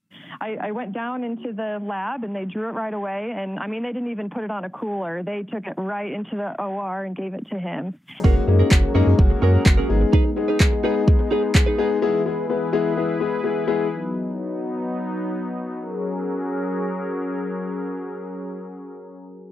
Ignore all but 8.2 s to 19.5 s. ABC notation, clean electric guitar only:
X:1
M:4/4
L:1/16
Q:1/4=127
K:F#mix
V:1 name="Clean electric guitar"
[CGA] z2 [CGA] z2 [CGA] z3 [CGA] [CGA] z [CGA] z2 | [DGB] z2 [DGB] z2 [DGB] z3 [DGB] z2 [DGB] [DGB] z | z16 | z16 |
z16 | z16 |]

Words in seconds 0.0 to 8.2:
I, I went down into the lab and they drew it right away. And I mean, they didn't even put it on a cooler. They took it right into the OR and gave it to him.